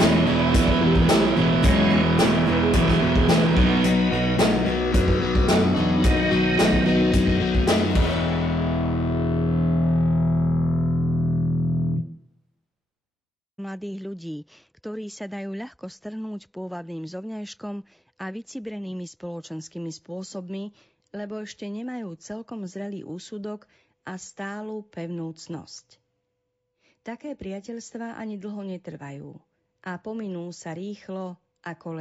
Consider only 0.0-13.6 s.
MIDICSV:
0, 0, Header, 1, 6, 480
1, 0, Start_track
1, 0, Key_signature, 4, "major"
1, 0, Tempo, 549954
1, 1437, Time_signature, 4, 2, 24, 8
1, 11854, End_track
2, 0, Start_track
2, 0, Title_t, "Tonewheel organ"
2, 0, Program_c, 0, 16
2, 0, Note_on_c, 0, 54, 46
2, 0, Note_on_c, 0, 56, 48
2, 0, Note_on_c, 0, 61, 56
2, 206, Note_off_c, 0, 54, 0
2, 206, Note_off_c, 0, 56, 0
2, 209, Note_off_c, 0, 61, 0
2, 234, Note_on_c, 0, 74, 75
2, 348, Note_off_c, 0, 74, 0
2, 360, Note_on_c, 0, 76, 74
2, 471, Note_off_c, 0, 76, 0
2, 505, Note_on_c, 0, 74, 80
2, 604, Note_off_c, 0, 74, 0
2, 626, Note_on_c, 0, 71, 70
2, 724, Note_off_c, 0, 71, 0
2, 750, Note_on_c, 0, 67, 73
2, 847, Note_off_c, 0, 67, 0
2, 880, Note_on_c, 0, 71, 67
2, 972, Note_off_c, 0, 71, 0
2, 984, Note_on_c, 0, 67, 82
2, 1083, Note_off_c, 0, 67, 0
2, 1094, Note_on_c, 0, 64, 71
2, 1198, Note_off_c, 0, 64, 0
2, 1199, Note_on_c, 0, 62, 79
2, 1309, Note_off_c, 0, 62, 0
2, 1348, Note_on_c, 0, 64, 75
2, 1417, Note_on_c, 0, 63, 63
2, 1436, Note_on_c, 0, 54, 45
2, 1442, Note_on_c, 0, 56, 43
2, 1444, Note_off_c, 0, 63, 0
2, 1444, Note_off_c, 0, 64, 0
2, 1451, Note_on_c, 0, 61, 51
2, 1455, Note_on_c, 0, 64, 92
2, 1679, Note_off_c, 0, 64, 0
2, 1755, Note_off_c, 0, 54, 0
2, 1759, Note_off_c, 0, 56, 0
2, 1763, Note_off_c, 0, 61, 0
2, 2176, Note_on_c, 0, 71, 73
2, 2278, Note_off_c, 0, 71, 0
2, 2288, Note_on_c, 0, 68, 75
2, 2394, Note_off_c, 0, 68, 0
2, 2405, Note_on_c, 0, 71, 76
2, 2512, Note_off_c, 0, 71, 0
2, 2522, Note_on_c, 0, 68, 70
2, 2629, Note_on_c, 0, 71, 65
2, 2630, Note_off_c, 0, 68, 0
2, 2744, Note_off_c, 0, 71, 0
2, 2764, Note_on_c, 0, 68, 72
2, 2872, Note_off_c, 0, 68, 0
2, 2888, Note_on_c, 0, 71, 93
2, 3099, Note_on_c, 0, 54, 54
2, 3101, Note_on_c, 0, 59, 41
2, 3113, Note_on_c, 0, 63, 58
2, 3791, Note_off_c, 0, 54, 0
2, 3792, Note_off_c, 0, 59, 0
2, 3798, Note_off_c, 0, 63, 0
2, 3812, Note_off_c, 0, 71, 0
2, 4034, Note_on_c, 0, 70, 55
2, 4065, Note_off_c, 0, 70, 0
2, 4078, Note_on_c, 0, 71, 86
2, 4774, Note_off_c, 0, 71, 0
2, 4808, Note_on_c, 0, 69, 92
2, 4912, Note_off_c, 0, 69, 0
2, 4919, Note_on_c, 0, 62, 82
2, 5012, Note_on_c, 0, 54, 54
2, 5018, Note_on_c, 0, 59, 49
2, 5018, Note_on_c, 0, 63, 52
2, 5258, Note_off_c, 0, 59, 0
2, 5265, Note_off_c, 0, 62, 0
2, 5269, Note_on_c, 0, 59, 90
2, 5274, Note_on_c, 0, 51, 73
2, 6215, Note_off_c, 0, 59, 0
2, 6216, Note_off_c, 0, 54, 0
2, 6217, Note_off_c, 0, 63, 0
2, 6225, Note_on_c, 0, 59, 35
2, 6226, Note_on_c, 0, 54, 36
2, 6227, Note_on_c, 0, 63, 40
2, 6445, Note_off_c, 0, 54, 0
2, 6445, Note_off_c, 0, 59, 0
2, 6446, Note_off_c, 0, 63, 0
2, 6679, Note_off_c, 0, 51, 0
2, 11854, End_track
3, 0, Start_track
3, 0, Title_t, "Twelve-string acoustic guitar"
3, 0, Program_c, 1, 25
3, 0, Note_on_c, 1, 52, 64
3, 9, Note_on_c, 1, 56, 67
3, 18, Note_on_c, 1, 61, 70
3, 19, Note_on_c, 1, 64, 60
3, 223, Note_off_c, 1, 64, 0
3, 231, Note_off_c, 1, 61, 0
3, 233, Note_on_c, 1, 64, 48
3, 236, Note_off_c, 1, 52, 0
3, 241, Note_on_c, 1, 61, 47
3, 244, Note_off_c, 1, 56, 0
3, 254, Note_on_c, 1, 56, 39
3, 258, Note_on_c, 1, 52, 40
3, 939, Note_off_c, 1, 52, 0
3, 948, Note_off_c, 1, 56, 0
3, 949, Note_on_c, 1, 52, 52
3, 955, Note_off_c, 1, 64, 0
3, 956, Note_off_c, 1, 61, 0
3, 959, Note_on_c, 1, 56, 47
3, 966, Note_on_c, 1, 61, 57
3, 977, Note_on_c, 1, 64, 57
3, 1181, Note_off_c, 1, 64, 0
3, 1186, Note_off_c, 1, 61, 0
3, 1191, Note_on_c, 1, 64, 44
3, 1193, Note_off_c, 1, 52, 0
3, 1195, Note_off_c, 1, 56, 0
3, 1196, Note_on_c, 1, 61, 47
3, 1205, Note_on_c, 1, 56, 40
3, 1211, Note_on_c, 1, 52, 35
3, 1415, Note_off_c, 1, 52, 0
3, 1419, Note_on_c, 1, 40, 69
3, 1420, Note_off_c, 1, 56, 0
3, 1422, Note_off_c, 1, 61, 0
3, 1425, Note_on_c, 1, 47, 67
3, 1425, Note_on_c, 1, 52, 62
3, 1427, Note_off_c, 1, 64, 0
3, 1431, Note_on_c, 1, 56, 72
3, 1433, Note_on_c, 1, 61, 71
3, 1437, Note_on_c, 1, 64, 70
3, 1649, Note_off_c, 1, 64, 0
3, 1653, Note_off_c, 1, 61, 0
3, 1659, Note_on_c, 1, 64, 44
3, 1663, Note_on_c, 1, 61, 46
3, 1665, Note_off_c, 1, 56, 0
3, 1667, Note_off_c, 1, 40, 0
3, 1671, Note_off_c, 1, 47, 0
3, 1671, Note_off_c, 1, 52, 0
3, 1675, Note_on_c, 1, 56, 37
3, 1681, Note_on_c, 1, 52, 40
3, 1892, Note_off_c, 1, 52, 0
3, 1903, Note_on_c, 1, 52, 57
3, 1904, Note_off_c, 1, 56, 0
3, 1907, Note_off_c, 1, 64, 0
3, 1910, Note_off_c, 1, 61, 0
3, 1914, Note_on_c, 1, 56, 63
3, 1920, Note_on_c, 1, 61, 64
3, 1933, Note_on_c, 1, 64, 67
3, 2137, Note_off_c, 1, 64, 0
3, 2144, Note_off_c, 1, 61, 0
3, 2147, Note_on_c, 1, 64, 44
3, 2149, Note_off_c, 1, 52, 0
3, 2155, Note_off_c, 1, 56, 0
3, 2155, Note_on_c, 1, 61, 47
3, 2164, Note_on_c, 1, 56, 40
3, 2174, Note_on_c, 1, 52, 38
3, 2855, Note_off_c, 1, 52, 0
3, 2863, Note_off_c, 1, 56, 0
3, 2865, Note_on_c, 1, 52, 46
3, 2869, Note_off_c, 1, 61, 0
3, 2871, Note_off_c, 1, 64, 0
3, 2874, Note_on_c, 1, 56, 51
3, 2880, Note_on_c, 1, 61, 52
3, 2885, Note_on_c, 1, 64, 44
3, 3106, Note_off_c, 1, 64, 0
3, 3110, Note_off_c, 1, 52, 0
3, 3110, Note_on_c, 1, 66, 43
3, 3114, Note_off_c, 1, 56, 0
3, 3115, Note_off_c, 1, 61, 0
3, 3118, Note_on_c, 1, 63, 41
3, 3132, Note_on_c, 1, 59, 41
3, 3352, Note_off_c, 1, 66, 0
3, 3356, Note_off_c, 1, 63, 0
3, 3357, Note_off_c, 1, 59, 0
3, 3360, Note_on_c, 1, 47, 66
3, 3362, Note_on_c, 1, 54, 68
3, 3368, Note_on_c, 1, 59, 63
3, 3371, Note_on_c, 1, 66, 68
3, 3376, Note_on_c, 1, 63, 72
3, 3593, Note_off_c, 1, 66, 0
3, 3597, Note_off_c, 1, 47, 0
3, 3598, Note_off_c, 1, 54, 0
3, 3601, Note_off_c, 1, 59, 0
3, 3604, Note_on_c, 1, 66, 52
3, 3605, Note_off_c, 1, 63, 0
3, 3615, Note_on_c, 1, 63, 46
3, 3623, Note_on_c, 1, 59, 43
3, 3829, Note_on_c, 1, 54, 64
3, 3831, Note_off_c, 1, 59, 0
3, 3839, Note_off_c, 1, 63, 0
3, 3839, Note_off_c, 1, 66, 0
3, 3841, Note_on_c, 1, 59, 70
3, 3849, Note_on_c, 1, 63, 64
3, 3854, Note_on_c, 1, 66, 67
3, 4057, Note_off_c, 1, 66, 0
3, 4068, Note_on_c, 1, 66, 46
3, 4071, Note_off_c, 1, 54, 0
3, 4073, Note_off_c, 1, 63, 0
3, 4077, Note_off_c, 1, 59, 0
3, 4084, Note_on_c, 1, 63, 38
3, 4098, Note_on_c, 1, 59, 39
3, 4787, Note_on_c, 1, 54, 48
3, 4790, Note_off_c, 1, 66, 0
3, 4791, Note_off_c, 1, 59, 0
3, 4792, Note_off_c, 1, 63, 0
3, 4795, Note_on_c, 1, 59, 57
3, 4802, Note_on_c, 1, 63, 52
3, 4810, Note_on_c, 1, 66, 55
3, 5022, Note_off_c, 1, 66, 0
3, 5029, Note_off_c, 1, 63, 0
3, 5030, Note_off_c, 1, 54, 0
3, 5033, Note_on_c, 1, 66, 44
3, 5034, Note_off_c, 1, 59, 0
3, 5039, Note_on_c, 1, 63, 41
3, 5052, Note_on_c, 1, 59, 35
3, 5265, Note_off_c, 1, 59, 0
3, 5273, Note_off_c, 1, 66, 0
3, 5273, Note_on_c, 1, 47, 65
3, 5274, Note_off_c, 1, 63, 0
3, 5276, Note_on_c, 1, 54, 66
3, 5276, Note_on_c, 1, 59, 65
3, 5285, Note_on_c, 1, 63, 70
3, 5290, Note_on_c, 1, 66, 62
3, 5494, Note_off_c, 1, 66, 0
3, 5505, Note_on_c, 1, 66, 41
3, 5509, Note_off_c, 1, 63, 0
3, 5513, Note_off_c, 1, 47, 0
3, 5514, Note_off_c, 1, 54, 0
3, 5514, Note_off_c, 1, 59, 0
3, 5520, Note_on_c, 1, 63, 46
3, 5535, Note_on_c, 1, 59, 36
3, 5749, Note_off_c, 1, 66, 0
3, 5750, Note_off_c, 1, 59, 0
3, 5752, Note_on_c, 1, 54, 54
3, 5756, Note_off_c, 1, 63, 0
3, 5761, Note_on_c, 1, 59, 50
3, 5770, Note_on_c, 1, 63, 58
3, 5774, Note_on_c, 1, 66, 56
3, 5973, Note_off_c, 1, 66, 0
3, 5983, Note_on_c, 1, 66, 47
3, 5989, Note_off_c, 1, 63, 0
3, 5993, Note_off_c, 1, 54, 0
3, 5997, Note_off_c, 1, 59, 0
3, 5999, Note_on_c, 1, 63, 45
3, 6009, Note_on_c, 1, 59, 42
3, 6698, Note_on_c, 1, 54, 49
3, 6703, Note_off_c, 1, 59, 0
3, 6708, Note_off_c, 1, 66, 0
3, 6711, Note_off_c, 1, 63, 0
3, 6714, Note_on_c, 1, 59, 52
3, 6722, Note_on_c, 1, 63, 55
3, 6723, Note_on_c, 1, 66, 54
3, 6901, Note_on_c, 1, 40, 61
3, 6943, Note_on_c, 1, 47, 70
3, 6946, Note_off_c, 1, 54, 0
3, 6953, Note_off_c, 1, 59, 0
3, 6958, Note_off_c, 1, 63, 0
3, 6958, Note_off_c, 1, 66, 0
3, 6982, Note_on_c, 1, 52, 58
3, 7012, Note_on_c, 1, 56, 61
3, 7042, Note_on_c, 1, 61, 62
3, 7075, Note_on_c, 1, 64, 64
3, 10394, Note_off_c, 1, 40, 0
3, 10435, Note_off_c, 1, 47, 0
3, 10474, Note_off_c, 1, 52, 0
3, 10505, Note_off_c, 1, 56, 0
3, 10535, Note_off_c, 1, 61, 0
3, 10567, Note_off_c, 1, 64, 0
3, 11854, End_track
4, 0, Start_track
4, 0, Title_t, "Overdriven electric guitar"
4, 0, Program_c, 2, 29
4, 0, Note_on_c, 2, 40, 59
4, 0, Note_on_c, 2, 47, 67
4, 4, Note_on_c, 2, 52, 72
4, 213, Note_off_c, 2, 40, 0
4, 220, Note_off_c, 2, 47, 0
4, 222, Note_off_c, 2, 52, 0
4, 224, Note_on_c, 2, 40, 69
4, 231, Note_on_c, 2, 47, 81
4, 233, Note_on_c, 2, 52, 69
4, 449, Note_off_c, 2, 40, 0
4, 459, Note_off_c, 2, 47, 0
4, 460, Note_on_c, 2, 40, 89
4, 461, Note_off_c, 2, 52, 0
4, 470, Note_on_c, 2, 47, 101
4, 471, Note_on_c, 2, 52, 90
4, 691, Note_off_c, 2, 40, 0
4, 699, Note_off_c, 2, 47, 0
4, 701, Note_off_c, 2, 52, 0
4, 702, Note_on_c, 2, 40, 78
4, 709, Note_on_c, 2, 47, 71
4, 712, Note_on_c, 2, 52, 76
4, 937, Note_off_c, 2, 40, 0
4, 941, Note_off_c, 2, 47, 0
4, 948, Note_on_c, 2, 40, 85
4, 950, Note_off_c, 2, 52, 0
4, 952, Note_on_c, 2, 47, 73
4, 961, Note_on_c, 2, 52, 80
4, 1179, Note_off_c, 2, 40, 0
4, 1183, Note_off_c, 2, 47, 0
4, 1189, Note_off_c, 2, 52, 0
4, 1189, Note_on_c, 2, 40, 79
4, 1194, Note_on_c, 2, 47, 93
4, 1199, Note_on_c, 2, 52, 83
4, 1421, Note_off_c, 2, 40, 0
4, 1429, Note_off_c, 2, 47, 0
4, 1431, Note_on_c, 2, 40, 83
4, 1432, Note_off_c, 2, 52, 0
4, 1439, Note_on_c, 2, 47, 81
4, 1442, Note_on_c, 2, 52, 92
4, 1657, Note_off_c, 2, 40, 0
4, 1662, Note_off_c, 2, 47, 0
4, 1665, Note_off_c, 2, 52, 0
4, 1668, Note_on_c, 2, 40, 64
4, 1672, Note_on_c, 2, 47, 76
4, 1675, Note_on_c, 2, 52, 71
4, 1906, Note_off_c, 2, 40, 0
4, 1913, Note_off_c, 2, 47, 0
4, 1916, Note_on_c, 2, 40, 75
4, 1920, Note_off_c, 2, 52, 0
4, 1923, Note_on_c, 2, 47, 62
4, 1931, Note_on_c, 2, 52, 72
4, 2144, Note_off_c, 2, 40, 0
4, 2151, Note_off_c, 2, 47, 0
4, 2152, Note_off_c, 2, 52, 0
4, 2154, Note_on_c, 2, 40, 62
4, 2161, Note_on_c, 2, 47, 68
4, 2163, Note_on_c, 2, 52, 73
4, 2376, Note_off_c, 2, 40, 0
4, 2386, Note_on_c, 2, 40, 76
4, 2388, Note_off_c, 2, 47, 0
4, 2388, Note_off_c, 2, 52, 0
4, 2399, Note_on_c, 2, 47, 91
4, 2399, Note_on_c, 2, 52, 95
4, 2613, Note_off_c, 2, 40, 0
4, 2619, Note_off_c, 2, 47, 0
4, 2623, Note_on_c, 2, 40, 76
4, 2626, Note_off_c, 2, 52, 0
4, 2629, Note_on_c, 2, 47, 82
4, 2637, Note_on_c, 2, 52, 78
4, 2848, Note_off_c, 2, 40, 0
4, 2854, Note_off_c, 2, 47, 0
4, 2857, Note_off_c, 2, 52, 0
4, 2859, Note_on_c, 2, 40, 73
4, 2864, Note_on_c, 2, 47, 72
4, 2867, Note_on_c, 2, 52, 83
4, 3092, Note_off_c, 2, 40, 0
4, 3095, Note_off_c, 2, 47, 0
4, 3097, Note_off_c, 2, 52, 0
4, 3105, Note_on_c, 2, 47, 80
4, 3115, Note_on_c, 2, 59, 101
4, 3116, Note_on_c, 2, 54, 86
4, 3345, Note_off_c, 2, 47, 0
4, 3349, Note_on_c, 2, 47, 81
4, 3351, Note_off_c, 2, 54, 0
4, 3354, Note_on_c, 2, 54, 88
4, 3357, Note_off_c, 2, 59, 0
4, 3361, Note_on_c, 2, 59, 88
4, 3578, Note_off_c, 2, 47, 0
4, 3581, Note_on_c, 2, 47, 73
4, 3585, Note_off_c, 2, 54, 0
4, 3589, Note_on_c, 2, 54, 63
4, 3590, Note_off_c, 2, 59, 0
4, 3593, Note_on_c, 2, 59, 78
4, 3814, Note_off_c, 2, 47, 0
4, 3818, Note_on_c, 2, 47, 61
4, 3822, Note_off_c, 2, 54, 0
4, 3826, Note_off_c, 2, 59, 0
4, 3826, Note_on_c, 2, 54, 78
4, 3829, Note_on_c, 2, 59, 73
4, 4053, Note_off_c, 2, 47, 0
4, 4057, Note_off_c, 2, 54, 0
4, 4057, Note_on_c, 2, 47, 67
4, 4060, Note_on_c, 2, 54, 82
4, 4062, Note_off_c, 2, 59, 0
4, 4066, Note_on_c, 2, 59, 79
4, 4287, Note_off_c, 2, 47, 0
4, 4293, Note_off_c, 2, 54, 0
4, 4298, Note_on_c, 2, 47, 91
4, 4303, Note_off_c, 2, 59, 0
4, 4304, Note_on_c, 2, 54, 90
4, 4306, Note_on_c, 2, 59, 96
4, 4532, Note_off_c, 2, 47, 0
4, 4535, Note_off_c, 2, 54, 0
4, 4542, Note_on_c, 2, 47, 74
4, 4546, Note_on_c, 2, 54, 70
4, 4549, Note_off_c, 2, 59, 0
4, 4552, Note_on_c, 2, 59, 81
4, 4772, Note_off_c, 2, 47, 0
4, 4775, Note_off_c, 2, 54, 0
4, 4782, Note_on_c, 2, 47, 78
4, 4785, Note_on_c, 2, 54, 84
4, 4789, Note_off_c, 2, 59, 0
4, 4792, Note_on_c, 2, 59, 80
4, 5008, Note_off_c, 2, 47, 0
4, 5016, Note_off_c, 2, 54, 0
4, 5018, Note_on_c, 2, 47, 71
4, 5026, Note_on_c, 2, 54, 76
4, 5027, Note_off_c, 2, 59, 0
4, 5031, Note_on_c, 2, 59, 75
4, 5249, Note_off_c, 2, 47, 0
4, 5257, Note_off_c, 2, 54, 0
4, 5260, Note_on_c, 2, 47, 69
4, 5262, Note_off_c, 2, 59, 0
4, 5268, Note_on_c, 2, 54, 69
4, 5273, Note_on_c, 2, 59, 93
4, 5491, Note_off_c, 2, 47, 0
4, 5497, Note_off_c, 2, 54, 0
4, 5500, Note_off_c, 2, 59, 0
4, 5502, Note_on_c, 2, 47, 64
4, 5507, Note_on_c, 2, 54, 66
4, 5511, Note_on_c, 2, 59, 79
4, 5726, Note_off_c, 2, 47, 0
4, 5728, Note_off_c, 2, 54, 0
4, 5730, Note_off_c, 2, 59, 0
4, 5736, Note_on_c, 2, 47, 67
4, 5739, Note_on_c, 2, 54, 66
4, 5741, Note_on_c, 2, 59, 63
4, 5974, Note_off_c, 2, 47, 0
4, 5978, Note_off_c, 2, 54, 0
4, 5979, Note_off_c, 2, 59, 0
4, 5984, Note_on_c, 2, 47, 62
4, 5988, Note_on_c, 2, 54, 74
4, 5989, Note_on_c, 2, 59, 69
4, 6202, Note_off_c, 2, 47, 0
4, 6205, Note_off_c, 2, 54, 0
4, 6212, Note_off_c, 2, 59, 0
4, 6213, Note_on_c, 2, 47, 71
4, 6215, Note_on_c, 2, 54, 83
4, 6222, Note_on_c, 2, 59, 85
4, 6445, Note_off_c, 2, 47, 0
4, 6456, Note_off_c, 2, 59, 0
4, 6456, Note_on_c, 2, 47, 69
4, 6458, Note_off_c, 2, 54, 0
4, 6467, Note_on_c, 2, 59, 67
4, 6468, Note_on_c, 2, 54, 76
4, 6691, Note_off_c, 2, 47, 0
4, 6698, Note_off_c, 2, 54, 0
4, 6701, Note_on_c, 2, 47, 73
4, 6702, Note_off_c, 2, 59, 0
4, 6709, Note_on_c, 2, 54, 63
4, 6712, Note_on_c, 2, 59, 69
4, 6927, Note_on_c, 2, 40, 76
4, 6930, Note_off_c, 2, 47, 0
4, 6940, Note_on_c, 2, 47, 85
4, 6951, Note_off_c, 2, 54, 0
4, 6953, Note_off_c, 2, 59, 0
4, 6961, Note_on_c, 2, 52, 80
4, 10419, Note_off_c, 2, 40, 0
4, 10433, Note_off_c, 2, 47, 0
4, 10454, Note_off_c, 2, 52, 0
4, 11854, End_track
5, 0, Start_track
5, 0, Title_t, "Fingered electric bass"
5, 0, Program_c, 3, 33
5, 11, Note_on_c, 3, 28, 89
5, 221, Note_off_c, 3, 28, 0
5, 241, Note_on_c, 3, 28, 70
5, 456, Note_off_c, 3, 28, 0
5, 472, Note_on_c, 3, 35, 76
5, 690, Note_off_c, 3, 35, 0
5, 724, Note_on_c, 3, 28, 84
5, 937, Note_off_c, 3, 28, 0
5, 954, Note_on_c, 3, 35, 75
5, 1171, Note_off_c, 3, 35, 0
5, 1198, Note_on_c, 3, 33, 71
5, 1413, Note_off_c, 3, 33, 0
5, 1435, Note_on_c, 3, 28, 85
5, 1651, Note_off_c, 3, 28, 0
5, 1671, Note_on_c, 3, 28, 84
5, 1889, Note_off_c, 3, 28, 0
5, 1917, Note_on_c, 3, 28, 87
5, 2132, Note_off_c, 3, 28, 0
5, 2162, Note_on_c, 3, 28, 77
5, 2375, Note_off_c, 3, 28, 0
5, 2391, Note_on_c, 3, 35, 80
5, 2609, Note_off_c, 3, 35, 0
5, 2636, Note_on_c, 3, 28, 88
5, 2851, Note_off_c, 3, 28, 0
5, 2881, Note_on_c, 3, 37, 74
5, 3115, Note_off_c, 3, 37, 0
5, 3115, Note_on_c, 3, 35, 75
5, 3330, Note_off_c, 3, 35, 0
5, 3350, Note_on_c, 3, 35, 86
5, 3567, Note_off_c, 3, 35, 0
5, 3595, Note_on_c, 3, 35, 84
5, 3810, Note_off_c, 3, 35, 0
5, 3838, Note_on_c, 3, 35, 86
5, 4052, Note_off_c, 3, 35, 0
5, 4082, Note_on_c, 3, 35, 81
5, 4294, Note_off_c, 3, 35, 0
5, 4316, Note_on_c, 3, 42, 70
5, 4531, Note_off_c, 3, 42, 0
5, 4558, Note_on_c, 3, 35, 80
5, 4771, Note_off_c, 3, 35, 0
5, 4799, Note_on_c, 3, 42, 77
5, 5012, Note_off_c, 3, 42, 0
5, 5031, Note_on_c, 3, 40, 69
5, 5247, Note_off_c, 3, 40, 0
5, 5269, Note_on_c, 3, 35, 82
5, 5487, Note_off_c, 3, 35, 0
5, 5516, Note_on_c, 3, 35, 81
5, 5730, Note_off_c, 3, 35, 0
5, 5752, Note_on_c, 3, 35, 85
5, 5968, Note_off_c, 3, 35, 0
5, 5989, Note_on_c, 3, 35, 78
5, 6206, Note_off_c, 3, 35, 0
5, 6224, Note_on_c, 3, 42, 74
5, 6444, Note_off_c, 3, 42, 0
5, 6453, Note_on_c, 3, 35, 74
5, 6678, Note_off_c, 3, 35, 0
5, 6691, Note_on_c, 3, 42, 60
5, 6917, Note_off_c, 3, 42, 0
5, 6942, Note_on_c, 3, 28, 69
5, 10400, Note_off_c, 3, 28, 0
5, 11854, End_track
6, 0, Start_track
6, 0, Title_t, "Drums"
6, 0, Note_on_c, 9, 38, 102
6, 0, Note_on_c, 9, 42, 53
6, 87, Note_off_c, 9, 42, 0
6, 88, Note_off_c, 9, 38, 0
6, 474, Note_on_c, 9, 42, 58
6, 475, Note_on_c, 9, 36, 96
6, 562, Note_off_c, 9, 36, 0
6, 562, Note_off_c, 9, 42, 0
6, 592, Note_on_c, 9, 36, 69
6, 680, Note_off_c, 9, 36, 0
6, 832, Note_on_c, 9, 36, 70
6, 920, Note_off_c, 9, 36, 0
6, 949, Note_on_c, 9, 42, 64
6, 950, Note_on_c, 9, 38, 98
6, 1036, Note_off_c, 9, 42, 0
6, 1037, Note_off_c, 9, 38, 0
6, 1431, Note_on_c, 9, 36, 103
6, 1431, Note_on_c, 9, 42, 65
6, 1518, Note_off_c, 9, 36, 0
6, 1518, Note_off_c, 9, 42, 0
6, 1910, Note_on_c, 9, 42, 51
6, 1911, Note_on_c, 9, 38, 91
6, 1997, Note_off_c, 9, 42, 0
6, 1998, Note_off_c, 9, 38, 0
6, 2386, Note_on_c, 9, 42, 58
6, 2391, Note_on_c, 9, 36, 90
6, 2474, Note_off_c, 9, 42, 0
6, 2478, Note_off_c, 9, 36, 0
6, 2513, Note_on_c, 9, 36, 70
6, 2514, Note_on_c, 9, 38, 27
6, 2600, Note_off_c, 9, 36, 0
6, 2601, Note_off_c, 9, 38, 0
6, 2754, Note_on_c, 9, 36, 72
6, 2842, Note_off_c, 9, 36, 0
6, 2870, Note_on_c, 9, 42, 49
6, 2871, Note_on_c, 9, 38, 100
6, 2957, Note_off_c, 9, 42, 0
6, 2958, Note_off_c, 9, 38, 0
6, 3112, Note_on_c, 9, 36, 89
6, 3200, Note_off_c, 9, 36, 0
6, 3353, Note_on_c, 9, 42, 53
6, 3440, Note_off_c, 9, 42, 0
6, 3831, Note_on_c, 9, 42, 52
6, 3832, Note_on_c, 9, 38, 102
6, 3918, Note_off_c, 9, 42, 0
6, 3919, Note_off_c, 9, 38, 0
6, 4313, Note_on_c, 9, 42, 53
6, 4314, Note_on_c, 9, 36, 93
6, 4400, Note_off_c, 9, 42, 0
6, 4401, Note_off_c, 9, 36, 0
6, 4433, Note_on_c, 9, 36, 69
6, 4521, Note_off_c, 9, 36, 0
6, 4672, Note_on_c, 9, 36, 64
6, 4759, Note_off_c, 9, 36, 0
6, 4785, Note_on_c, 9, 42, 58
6, 4786, Note_on_c, 9, 38, 88
6, 4872, Note_off_c, 9, 42, 0
6, 4873, Note_off_c, 9, 38, 0
6, 5270, Note_on_c, 9, 42, 57
6, 5273, Note_on_c, 9, 36, 90
6, 5357, Note_off_c, 9, 42, 0
6, 5360, Note_off_c, 9, 36, 0
6, 5750, Note_on_c, 9, 42, 53
6, 5751, Note_on_c, 9, 38, 100
6, 5837, Note_off_c, 9, 42, 0
6, 5838, Note_off_c, 9, 38, 0
6, 5870, Note_on_c, 9, 36, 49
6, 5957, Note_off_c, 9, 36, 0
6, 6226, Note_on_c, 9, 42, 51
6, 6228, Note_on_c, 9, 36, 88
6, 6313, Note_off_c, 9, 42, 0
6, 6315, Note_off_c, 9, 36, 0
6, 6347, Note_on_c, 9, 36, 57
6, 6435, Note_off_c, 9, 36, 0
6, 6586, Note_on_c, 9, 36, 62
6, 6673, Note_off_c, 9, 36, 0
6, 6697, Note_on_c, 9, 42, 53
6, 6698, Note_on_c, 9, 38, 96
6, 6784, Note_off_c, 9, 42, 0
6, 6785, Note_off_c, 9, 38, 0
6, 6940, Note_on_c, 9, 49, 65
6, 6943, Note_on_c, 9, 36, 80
6, 7027, Note_off_c, 9, 49, 0
6, 7030, Note_off_c, 9, 36, 0
6, 11854, End_track
0, 0, End_of_file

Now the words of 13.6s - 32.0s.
mladých ľudí, ktorí sa dajú ľahko strhnúť pôvabným zovňajškom a vycibrenými spoločenskými spôsobmi, lebo ešte nemajú celkom zrelý úsudok a stálu pevnú cnosť. Také priateľstva ani dlho netrvajú a pominú sa rýchlo ako